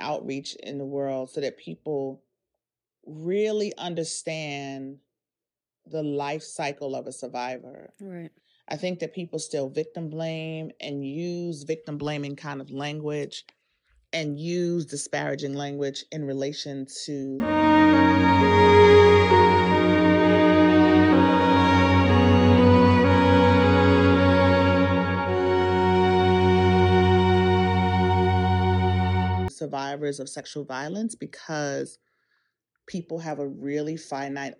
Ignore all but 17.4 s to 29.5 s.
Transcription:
<<
  \new Staff \with { instrumentName = "Violin" } { \time 4/4 \key fis \major \tempo 4 = 59 ais'4 cis''4 ais'4 ais'4 | b'8 cis''8 cis''8 b'4. ais'8. r16 | fis''1 | }
  \new Staff \with { instrumentName = "Violin" } { \time 4/4 \key fis \major ais'2. gis'8 fis'8 | ais'4 gis'8 b'8 ais'8 gis'8 cis''8 r8 | ais'1 | }
  \new Staff \with { instrumentName = "Viola" } { \time 4/4 \key fis \major dis'8 cis'8 gis'4 fis'8 dis'4. | cis'4 b4 cis'2 | fis'1 | }
  \new Staff \with { instrumentName = "Cello" } { \clef bass \time 4/4 \key fis \major fis,1 | fis,2.~ fis,8. r16 | fis,1 | }
>>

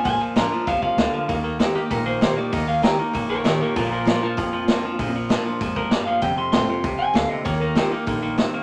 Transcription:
<<
  \new Staff \with { instrumentName = "Clean electric guitar" } { \time 4/4 \key bes \mixolydian \tempo 4 = 195 aes''8 r8 bes''4 f''8 f''4.~ | f''8 r4 g'8 bes'8 c''4 d''8 | ees''8 f''8 bes''4 r8 <bes' des''>8 <bes' des''>8 <bes' des''>8 | <f' bes'>8 <f' bes'>8 <f' bes'>8 f'2~ f'8~ |
f'8 r2 bes'8 d''8 f''8 | g''8 c'''8 c'''4 r8 aes''8 f''8 ees''8 | des''8 bes'8 f'8 ees'2 r8 | }
  \new Staff \with { instrumentName = "Steel-string acoustic guitar" } { \time 4/4 \key bes \mixolydian << { r4 <f bes d' f'>8 <d' f'>8 r2 | r4 <ees bes ees' g'>8 <ees' g'>8 r4 <ees bes ees' g'>8 <ees' g'>8 | r4 <ees bes ees' g'>8 <ees' g'>8 r4 <ees bes ees' g'>8 <ees' g'>8 | r4 <f bes d' f'>8 <d' f'>8 r4 <f bes d' f'>8 <d' f'>8 |
r4 <f bes d' f'>8 <d' f'>8 r2 | r4 <f a c' f'>8 <c' f'>8 r2 | r4 <ees bes ees' g'>8 <ees' g'>8 r2 | } \\ { bes,2 c4 d4 | ees2 bes,2 | ees2 bes,2 | bes,2 f,2 |
bes,2 aes,4 g,4 | f,2 c4 d4 | ees2 d4 c4 | } >> }
  \new Staff \with { instrumentName = "Clean electric guitar" } { \clef bass \time 4/4 \key bes \mixolydian <bes, f>8 <bes, f>8 <bes, g>8 <bes, f>8 <bes, f>8 <bes, f>8 <bes, g>8 <bes, f>8 | <ees bes>8 <ees bes>8 <ees c'>8 <ees bes>8 <ees bes>8 <ees bes>8 <ees c'>8 <ees bes>8 | <ees bes>8 <ees bes>8 <ees c'>8 <ees bes>8 <ees bes>8 <ees bes>8 <ees c'>8 <ees bes>8 | <bes, f>8 <bes, f>8 <bes, g>8 <bes, f>8 <bes, f>8 <bes, f>8 <bes, g>8 <bes, f>8 |
<bes, f>8 <bes, f>8 <bes, g>8 <bes, f>8 <bes, f>8 <bes, f>8 <bes, g>8 <bes, f>8 | <f, c>8 <f, c>8 <f, d>8 <f, c>8 <f, c>8 <f, c>8 <f, d>8 <f, c>8 | <ees bes>8 <ees bes>8 <ees c'>8 <ees bes>8 <ees bes>8 <ees bes>8 <ees c'>8 <ees bes>8 | }
  \new Staff \with { instrumentName = "Upright bass" } { \clef bass \time 4/4 \key bes \mixolydian bes,,8 r8 bes,,8 r8 c,8 r8 d,8 r8 | ees,4. r8 bes,,4. r8 | ees,4. r8 bes,,4. r8 | bes,,4. r8 f,4. r8 |
bes,,4. r8 f,4. r8 | f,,8 r8 bes,,8 r8 c,8 r8 d,8 r8 | ees,4. r8 bes,,4. r8 | }
  \new DrumStaff \with { instrumentName = "Drums" } \drummode { \time 4/4 <hho bd>4 <hho sn>4 <hho bd>8 bd8 <hho sn>4 | <hho bd>4 <hho sn>4 <hho bd>4 <hho sn>4 | <hho bd>4 <hho sn>4 <hho bd>4 <hho sn>4 | <hho bd>4 <hho sn>4 <hho bd>4 <hho sn>4 |
<hho bd>4 <hho sn>4 <hho bd>8 bd8 <hho sn>4 | <hho bd>4 <hho sn>4 <hho bd>4 <hho sn>4 | <hho bd>4 <hho sn>4 <hho bd>4 <hho sn>4 | }
>>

